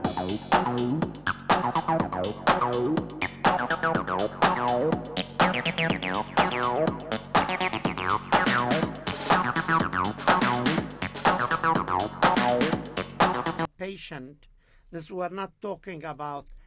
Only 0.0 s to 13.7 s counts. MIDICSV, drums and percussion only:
0, 0, Header, 1, 2, 480
1, 0, Start_track
1, 0, Key_signature, 3, "minor"
1, 0, Tempo, 487805
1, 44, Time_signature, 4, 2, 24, 8
1, 13434, End_track
2, 0, Start_track
2, 0, Title_t, "Drums"
2, 44, Note_on_c, 9, 36, 118
2, 44, Note_on_c, 9, 42, 79
2, 44, Note_on_c, 9, 49, 91
2, 142, Note_off_c, 9, 42, 0
2, 142, Note_off_c, 9, 49, 0
2, 143, Note_off_c, 9, 36, 0
2, 169, Note_on_c, 9, 42, 53
2, 268, Note_off_c, 9, 42, 0
2, 285, Note_on_c, 9, 46, 103
2, 383, Note_off_c, 9, 46, 0
2, 523, Note_on_c, 9, 39, 124
2, 524, Note_on_c, 9, 36, 118
2, 524, Note_on_c, 9, 42, 80
2, 621, Note_off_c, 9, 39, 0
2, 623, Note_off_c, 9, 36, 0
2, 623, Note_off_c, 9, 42, 0
2, 649, Note_on_c, 9, 42, 54
2, 748, Note_off_c, 9, 42, 0
2, 764, Note_on_c, 9, 46, 91
2, 863, Note_off_c, 9, 46, 0
2, 889, Note_on_c, 9, 42, 38
2, 988, Note_off_c, 9, 42, 0
2, 1004, Note_on_c, 9, 36, 118
2, 1005, Note_on_c, 9, 42, 81
2, 1103, Note_off_c, 9, 36, 0
2, 1103, Note_off_c, 9, 42, 0
2, 1129, Note_on_c, 9, 42, 52
2, 1228, Note_off_c, 9, 42, 0
2, 1245, Note_on_c, 9, 46, 106
2, 1343, Note_off_c, 9, 46, 0
2, 1369, Note_on_c, 9, 42, 37
2, 1467, Note_off_c, 9, 42, 0
2, 1482, Note_on_c, 9, 39, 119
2, 1484, Note_on_c, 9, 36, 119
2, 1484, Note_on_c, 9, 42, 81
2, 1581, Note_off_c, 9, 39, 0
2, 1583, Note_off_c, 9, 36, 0
2, 1583, Note_off_c, 9, 42, 0
2, 1609, Note_on_c, 9, 42, 55
2, 1708, Note_off_c, 9, 42, 0
2, 1724, Note_on_c, 9, 46, 94
2, 1822, Note_off_c, 9, 46, 0
2, 1849, Note_on_c, 9, 42, 39
2, 1947, Note_off_c, 9, 42, 0
2, 1964, Note_on_c, 9, 42, 79
2, 1965, Note_on_c, 9, 36, 124
2, 2062, Note_off_c, 9, 42, 0
2, 2063, Note_off_c, 9, 36, 0
2, 2089, Note_on_c, 9, 42, 52
2, 2187, Note_off_c, 9, 42, 0
2, 2204, Note_on_c, 9, 46, 108
2, 2302, Note_off_c, 9, 46, 0
2, 2443, Note_on_c, 9, 39, 122
2, 2444, Note_on_c, 9, 42, 82
2, 2445, Note_on_c, 9, 36, 126
2, 2541, Note_off_c, 9, 39, 0
2, 2543, Note_off_c, 9, 36, 0
2, 2543, Note_off_c, 9, 42, 0
2, 2569, Note_on_c, 9, 42, 52
2, 2667, Note_off_c, 9, 42, 0
2, 2684, Note_on_c, 9, 46, 94
2, 2782, Note_off_c, 9, 46, 0
2, 2809, Note_on_c, 9, 42, 36
2, 2907, Note_off_c, 9, 42, 0
2, 2924, Note_on_c, 9, 42, 80
2, 2925, Note_on_c, 9, 36, 124
2, 3022, Note_off_c, 9, 42, 0
2, 3023, Note_off_c, 9, 36, 0
2, 3048, Note_on_c, 9, 42, 53
2, 3147, Note_off_c, 9, 42, 0
2, 3164, Note_on_c, 9, 46, 112
2, 3262, Note_off_c, 9, 46, 0
2, 3288, Note_on_c, 9, 42, 36
2, 3387, Note_off_c, 9, 42, 0
2, 3402, Note_on_c, 9, 39, 122
2, 3404, Note_on_c, 9, 36, 122
2, 3404, Note_on_c, 9, 42, 79
2, 3500, Note_off_c, 9, 39, 0
2, 3502, Note_off_c, 9, 42, 0
2, 3503, Note_off_c, 9, 36, 0
2, 3528, Note_on_c, 9, 42, 52
2, 3627, Note_off_c, 9, 42, 0
2, 3644, Note_on_c, 9, 46, 95
2, 3742, Note_off_c, 9, 46, 0
2, 3768, Note_on_c, 9, 42, 37
2, 3867, Note_off_c, 9, 42, 0
2, 3884, Note_on_c, 9, 36, 127
2, 3884, Note_on_c, 9, 42, 76
2, 3983, Note_off_c, 9, 36, 0
2, 3983, Note_off_c, 9, 42, 0
2, 4008, Note_on_c, 9, 42, 49
2, 4106, Note_off_c, 9, 42, 0
2, 4124, Note_on_c, 9, 46, 110
2, 4222, Note_off_c, 9, 46, 0
2, 4362, Note_on_c, 9, 39, 123
2, 4364, Note_on_c, 9, 36, 126
2, 4364, Note_on_c, 9, 42, 79
2, 4461, Note_off_c, 9, 39, 0
2, 4463, Note_off_c, 9, 36, 0
2, 4463, Note_off_c, 9, 42, 0
2, 4489, Note_on_c, 9, 42, 49
2, 4587, Note_off_c, 9, 42, 0
2, 4604, Note_on_c, 9, 46, 99
2, 4702, Note_off_c, 9, 46, 0
2, 4729, Note_on_c, 9, 42, 34
2, 4827, Note_off_c, 9, 42, 0
2, 4844, Note_on_c, 9, 36, 124
2, 4844, Note_on_c, 9, 42, 75
2, 4943, Note_off_c, 9, 36, 0
2, 4943, Note_off_c, 9, 42, 0
2, 4969, Note_on_c, 9, 42, 50
2, 5068, Note_off_c, 9, 42, 0
2, 5084, Note_on_c, 9, 46, 115
2, 5182, Note_off_c, 9, 46, 0
2, 5208, Note_on_c, 9, 42, 35
2, 5307, Note_off_c, 9, 42, 0
2, 5321, Note_on_c, 9, 39, 121
2, 5323, Note_on_c, 9, 42, 75
2, 5324, Note_on_c, 9, 36, 125
2, 5420, Note_off_c, 9, 39, 0
2, 5422, Note_off_c, 9, 42, 0
2, 5423, Note_off_c, 9, 36, 0
2, 5448, Note_on_c, 9, 42, 51
2, 5547, Note_off_c, 9, 42, 0
2, 5564, Note_on_c, 9, 46, 101
2, 5662, Note_off_c, 9, 46, 0
2, 5689, Note_on_c, 9, 42, 36
2, 5787, Note_off_c, 9, 42, 0
2, 5803, Note_on_c, 9, 42, 75
2, 5804, Note_on_c, 9, 36, 123
2, 5902, Note_off_c, 9, 36, 0
2, 5902, Note_off_c, 9, 42, 0
2, 5928, Note_on_c, 9, 42, 50
2, 6027, Note_off_c, 9, 42, 0
2, 6044, Note_on_c, 9, 46, 105
2, 6142, Note_off_c, 9, 46, 0
2, 6282, Note_on_c, 9, 39, 115
2, 6284, Note_on_c, 9, 36, 126
2, 6284, Note_on_c, 9, 42, 74
2, 6380, Note_off_c, 9, 39, 0
2, 6382, Note_off_c, 9, 36, 0
2, 6382, Note_off_c, 9, 42, 0
2, 6408, Note_on_c, 9, 42, 47
2, 6507, Note_off_c, 9, 42, 0
2, 6524, Note_on_c, 9, 46, 95
2, 6623, Note_off_c, 9, 46, 0
2, 6649, Note_on_c, 9, 42, 35
2, 6747, Note_off_c, 9, 42, 0
2, 6764, Note_on_c, 9, 36, 123
2, 6764, Note_on_c, 9, 42, 76
2, 6862, Note_off_c, 9, 36, 0
2, 6863, Note_off_c, 9, 42, 0
2, 6889, Note_on_c, 9, 42, 51
2, 6987, Note_off_c, 9, 42, 0
2, 7004, Note_on_c, 9, 46, 109
2, 7102, Note_off_c, 9, 46, 0
2, 7129, Note_on_c, 9, 42, 34
2, 7227, Note_off_c, 9, 42, 0
2, 7242, Note_on_c, 9, 39, 113
2, 7244, Note_on_c, 9, 36, 123
2, 7244, Note_on_c, 9, 42, 77
2, 7340, Note_off_c, 9, 39, 0
2, 7342, Note_off_c, 9, 42, 0
2, 7343, Note_off_c, 9, 36, 0
2, 7368, Note_on_c, 9, 42, 52
2, 7467, Note_off_c, 9, 42, 0
2, 7484, Note_on_c, 9, 46, 96
2, 7583, Note_off_c, 9, 46, 0
2, 7721, Note_on_c, 9, 42, 90
2, 7724, Note_on_c, 9, 36, 120
2, 7725, Note_off_c, 9, 42, 0
2, 7725, Note_on_c, 9, 42, 74
2, 7823, Note_off_c, 9, 36, 0
2, 7823, Note_off_c, 9, 42, 0
2, 7849, Note_on_c, 9, 42, 51
2, 7947, Note_off_c, 9, 42, 0
2, 7964, Note_on_c, 9, 46, 105
2, 7966, Note_on_c, 9, 42, 70
2, 8063, Note_off_c, 9, 46, 0
2, 8065, Note_off_c, 9, 42, 0
2, 8203, Note_on_c, 9, 38, 108
2, 8203, Note_on_c, 9, 39, 113
2, 8204, Note_on_c, 9, 36, 117
2, 8205, Note_on_c, 9, 42, 77
2, 8209, Note_off_c, 9, 42, 0
2, 8209, Note_on_c, 9, 42, 80
2, 8301, Note_off_c, 9, 39, 0
2, 8302, Note_off_c, 9, 38, 0
2, 8303, Note_off_c, 9, 36, 0
2, 8308, Note_off_c, 9, 42, 0
2, 8329, Note_on_c, 9, 38, 85
2, 8329, Note_on_c, 9, 42, 51
2, 8428, Note_off_c, 9, 38, 0
2, 8428, Note_off_c, 9, 42, 0
2, 8444, Note_on_c, 9, 46, 91
2, 8448, Note_on_c, 9, 42, 63
2, 8543, Note_off_c, 9, 46, 0
2, 8547, Note_off_c, 9, 42, 0
2, 8569, Note_on_c, 9, 38, 62
2, 8667, Note_off_c, 9, 38, 0
2, 8684, Note_on_c, 9, 36, 123
2, 8684, Note_on_c, 9, 42, 74
2, 8689, Note_off_c, 9, 42, 0
2, 8689, Note_on_c, 9, 42, 90
2, 8783, Note_off_c, 9, 36, 0
2, 8788, Note_off_c, 9, 42, 0
2, 8809, Note_on_c, 9, 42, 50
2, 8907, Note_off_c, 9, 42, 0
2, 8921, Note_on_c, 9, 42, 62
2, 8923, Note_on_c, 9, 38, 92
2, 8924, Note_on_c, 9, 46, 107
2, 8981, Note_off_c, 9, 38, 0
2, 8981, Note_on_c, 9, 38, 93
2, 8984, Note_off_c, 9, 42, 0
2, 8984, Note_on_c, 9, 42, 67
2, 9023, Note_off_c, 9, 46, 0
2, 9043, Note_off_c, 9, 42, 0
2, 9043, Note_on_c, 9, 42, 65
2, 9049, Note_off_c, 9, 42, 0
2, 9049, Note_on_c, 9, 42, 33
2, 9050, Note_off_c, 9, 38, 0
2, 9050, Note_on_c, 9, 38, 85
2, 9106, Note_off_c, 9, 42, 0
2, 9106, Note_on_c, 9, 42, 65
2, 9110, Note_off_c, 9, 38, 0
2, 9110, Note_on_c, 9, 38, 88
2, 9162, Note_on_c, 9, 39, 112
2, 9164, Note_off_c, 9, 42, 0
2, 9164, Note_on_c, 9, 42, 74
2, 9165, Note_off_c, 9, 38, 0
2, 9165, Note_on_c, 9, 36, 120
2, 9165, Note_on_c, 9, 38, 107
2, 9261, Note_off_c, 9, 39, 0
2, 9263, Note_off_c, 9, 36, 0
2, 9263, Note_off_c, 9, 38, 0
2, 9263, Note_off_c, 9, 42, 0
2, 9289, Note_on_c, 9, 42, 52
2, 9387, Note_off_c, 9, 42, 0
2, 9404, Note_on_c, 9, 46, 94
2, 9409, Note_on_c, 9, 42, 66
2, 9415, Note_on_c, 9, 38, 52
2, 9503, Note_off_c, 9, 46, 0
2, 9507, Note_off_c, 9, 42, 0
2, 9513, Note_off_c, 9, 38, 0
2, 9529, Note_on_c, 9, 42, 36
2, 9533, Note_on_c, 9, 38, 44
2, 9628, Note_off_c, 9, 42, 0
2, 9632, Note_off_c, 9, 38, 0
2, 9639, Note_on_c, 9, 42, 77
2, 9644, Note_off_c, 9, 42, 0
2, 9644, Note_on_c, 9, 36, 116
2, 9644, Note_on_c, 9, 42, 76
2, 9743, Note_off_c, 9, 36, 0
2, 9743, Note_off_c, 9, 42, 0
2, 9769, Note_on_c, 9, 42, 52
2, 9868, Note_off_c, 9, 42, 0
2, 9883, Note_on_c, 9, 42, 64
2, 9884, Note_on_c, 9, 46, 98
2, 9982, Note_off_c, 9, 42, 0
2, 9983, Note_off_c, 9, 46, 0
2, 10015, Note_on_c, 9, 38, 47
2, 10113, Note_off_c, 9, 38, 0
2, 10122, Note_on_c, 9, 39, 114
2, 10124, Note_on_c, 9, 36, 115
2, 10124, Note_on_c, 9, 38, 103
2, 10124, Note_on_c, 9, 42, 77
2, 10128, Note_off_c, 9, 42, 0
2, 10128, Note_on_c, 9, 42, 85
2, 10221, Note_off_c, 9, 39, 0
2, 10222, Note_off_c, 9, 38, 0
2, 10223, Note_off_c, 9, 36, 0
2, 10226, Note_off_c, 9, 42, 0
2, 10249, Note_on_c, 9, 38, 83
2, 10249, Note_on_c, 9, 42, 52
2, 10347, Note_off_c, 9, 38, 0
2, 10347, Note_off_c, 9, 42, 0
2, 10364, Note_on_c, 9, 46, 89
2, 10371, Note_on_c, 9, 42, 65
2, 10462, Note_off_c, 9, 46, 0
2, 10469, Note_off_c, 9, 42, 0
2, 10488, Note_on_c, 9, 38, 61
2, 10587, Note_off_c, 9, 38, 0
2, 10604, Note_on_c, 9, 36, 115
2, 10604, Note_on_c, 9, 42, 89
2, 10702, Note_off_c, 9, 42, 0
2, 10703, Note_off_c, 9, 36, 0
2, 10729, Note_on_c, 9, 42, 53
2, 10827, Note_off_c, 9, 42, 0
2, 10844, Note_on_c, 9, 46, 104
2, 10845, Note_on_c, 9, 42, 61
2, 10942, Note_off_c, 9, 46, 0
2, 10944, Note_off_c, 9, 42, 0
2, 10969, Note_on_c, 9, 38, 57
2, 10969, Note_on_c, 9, 42, 35
2, 11067, Note_off_c, 9, 42, 0
2, 11068, Note_off_c, 9, 38, 0
2, 11082, Note_on_c, 9, 39, 112
2, 11084, Note_on_c, 9, 36, 114
2, 11084, Note_on_c, 9, 42, 77
2, 11089, Note_on_c, 9, 38, 118
2, 11180, Note_off_c, 9, 39, 0
2, 11182, Note_off_c, 9, 42, 0
2, 11183, Note_off_c, 9, 36, 0
2, 11188, Note_off_c, 9, 38, 0
2, 11208, Note_on_c, 9, 42, 52
2, 11211, Note_on_c, 9, 38, 42
2, 11307, Note_off_c, 9, 42, 0
2, 11309, Note_off_c, 9, 38, 0
2, 11321, Note_on_c, 9, 38, 45
2, 11324, Note_on_c, 9, 42, 68
2, 11324, Note_on_c, 9, 46, 92
2, 11419, Note_off_c, 9, 38, 0
2, 11422, Note_off_c, 9, 46, 0
2, 11423, Note_off_c, 9, 42, 0
2, 11449, Note_on_c, 9, 42, 37
2, 11547, Note_off_c, 9, 42, 0
2, 11564, Note_on_c, 9, 42, 87
2, 11565, Note_on_c, 9, 36, 116
2, 11662, Note_off_c, 9, 42, 0
2, 11663, Note_off_c, 9, 36, 0
2, 11689, Note_on_c, 9, 42, 55
2, 11787, Note_off_c, 9, 42, 0
2, 11804, Note_on_c, 9, 42, 62
2, 11804, Note_on_c, 9, 46, 100
2, 11902, Note_off_c, 9, 42, 0
2, 11903, Note_off_c, 9, 46, 0
2, 12040, Note_on_c, 9, 38, 126
2, 12042, Note_on_c, 9, 39, 119
2, 12044, Note_on_c, 9, 42, 82
2, 12045, Note_on_c, 9, 36, 114
2, 12047, Note_off_c, 9, 42, 0
2, 12047, Note_on_c, 9, 42, 97
2, 12138, Note_off_c, 9, 38, 0
2, 12140, Note_off_c, 9, 39, 0
2, 12143, Note_off_c, 9, 36, 0
2, 12145, Note_off_c, 9, 42, 0
2, 12168, Note_on_c, 9, 38, 81
2, 12168, Note_on_c, 9, 42, 52
2, 12267, Note_off_c, 9, 38, 0
2, 12267, Note_off_c, 9, 42, 0
2, 12282, Note_on_c, 9, 42, 63
2, 12284, Note_on_c, 9, 46, 87
2, 12381, Note_off_c, 9, 42, 0
2, 12382, Note_off_c, 9, 46, 0
2, 12409, Note_on_c, 9, 38, 59
2, 12409, Note_on_c, 9, 42, 36
2, 12507, Note_off_c, 9, 38, 0
2, 12507, Note_off_c, 9, 42, 0
2, 12519, Note_on_c, 9, 42, 79
2, 12524, Note_off_c, 9, 42, 0
2, 12524, Note_on_c, 9, 42, 81
2, 12525, Note_on_c, 9, 36, 118
2, 12623, Note_off_c, 9, 36, 0
2, 12623, Note_off_c, 9, 42, 0
2, 12649, Note_on_c, 9, 42, 55
2, 12747, Note_off_c, 9, 42, 0
2, 12760, Note_on_c, 9, 42, 73
2, 12764, Note_on_c, 9, 46, 104
2, 12859, Note_off_c, 9, 42, 0
2, 12863, Note_off_c, 9, 46, 0
2, 12889, Note_on_c, 9, 42, 36
2, 12987, Note_off_c, 9, 42, 0
2, 13002, Note_on_c, 9, 39, 115
2, 13002, Note_on_c, 9, 42, 58
2, 13004, Note_off_c, 9, 42, 0
2, 13004, Note_on_c, 9, 36, 115
2, 13004, Note_on_c, 9, 42, 82
2, 13101, Note_off_c, 9, 39, 0
2, 13102, Note_off_c, 9, 42, 0
2, 13103, Note_off_c, 9, 36, 0
2, 13121, Note_on_c, 9, 42, 82
2, 13129, Note_off_c, 9, 42, 0
2, 13129, Note_on_c, 9, 42, 56
2, 13228, Note_off_c, 9, 42, 0
2, 13245, Note_on_c, 9, 46, 90
2, 13343, Note_off_c, 9, 46, 0
2, 13369, Note_on_c, 9, 42, 39
2, 13375, Note_off_c, 9, 42, 0
2, 13375, Note_on_c, 9, 42, 60
2, 13434, Note_off_c, 9, 42, 0
2, 13434, End_track
0, 0, End_of_file